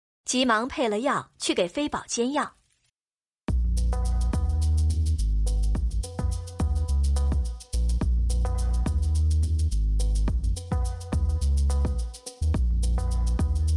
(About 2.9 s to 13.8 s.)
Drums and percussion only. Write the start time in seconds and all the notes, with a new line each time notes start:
3.48 kick, shaker
3.64 tabla ge
3.77 tabla tin, shaker
3.93 tabla na, tabla ge, shaker
4.05 shaker
4.21 shaker
4.33 kick, tabla na, shaker
4.49 shaker
4.62 shaker
4.78 shaker
4.90 tabla ge, shaker
5.06 shaker
5.19 shaker
5.46 tabla tin, shaker
5.63 shaker
5.75 kick, shaker
5.90 tabla ge, shaker
6.04 tabla tin, shaker
6.19 kick, tabla na, tabla ge, shaker
6.32 shaker
6.47 shaker
6.60 kick, tabla na, shaker
6.76 tabla na, shaker
6.89 shaker
7.04 shaker
7.16 tabla na, shaker
7.32 kick, tabla tin, shaker
7.45 shaker
7.61 shaker
7.73 tabla tin, shaker
7.89 tabla tin, shaker
8.01 kick, shaker
8.17 tabla ge
8.30 tabla tin, shaker
8.45 tabla na, tabla ge, shaker
8.59 shaker
8.74 shaker
8.86 kick, tabla na, shaker
9.03 shaker
9.15 shaker
9.31 shaker
9.43 tabla ge, shaker
9.59 shaker
9.72 shaker
10.00 tabla tin, shaker
10.15 shaker
10.28 kick, shaker
10.43 tabla ge, shaker
10.57 tabla tin, shaker
10.71 kick, tabla na, tabla ge, shaker
10.85 shaker
11.01 shaker
11.12 kick, tabla na, shaker
11.29 tabla na, shaker
11.42 shaker
11.57 shaker
11.70 tabla na, shaker
11.85 kick, tabla tin, shaker
11.99 shaker
12.14 shaker
12.26 tabla tin, shaker
12.43 tabla tin, shaker
12.54 kick, shaker
12.70 tabla ge
12.83 tabla tin, shaker
12.98 tabla na, tabla ge, shaker
13.11 shaker
13.27 shaker
13.39 kick, tabla na, shaker
13.56 shaker
13.68 shaker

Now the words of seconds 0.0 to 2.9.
急忙配了药去给飞宝煎药。